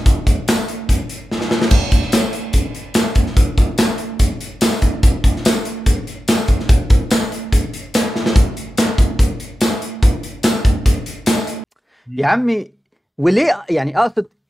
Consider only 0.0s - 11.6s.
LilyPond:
\new DrumStaff \with { instrumentName = "Drums" } \drummode { \time 4/4 \tempo 4 = 145 <hh bd>8 <hh bd>8 <hh sn tamb>8 hh8 <hh bd>8 hh8 sn16 sn16 sn16 sn16 | <cymc bd>8 <hh bd>16 sn16 <hh sn tamb>8 hh8 <hh bd>8 hh8 <hh sn tamb>8 <hh bd>16 sn16 | <hh bd>8 <hh bd>8 <hh sn tamb>8 hh8 <hh bd>8 hh8 <hh sn tamb>8 <hh bd>8 | <hh bd>8 <hh bd>16 sn16 <hh sn tamb>8 hh8 <hh bd>8 hh8 <hh sn tamb>8 <hh bd>16 sn16 |
<hh bd>8 <hh bd>8 <hh sn tamb>8 hh8 <hh bd>8 hh8 <hh sn tamb>8 sn16 sn16 | <hh bd>8 hh8 <hh sn tamb>8 <hh bd>8 <hh bd>8 hh8 <hh sn tamb>8 hh8 | <hh bd>8 hh8 <hh sn tamb>8 <hh bd>8 <hh bd>8 hh8 <hh sn tamb>8 hh8 | }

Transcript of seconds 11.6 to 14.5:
يا عمي وليه؟ يعني أقصد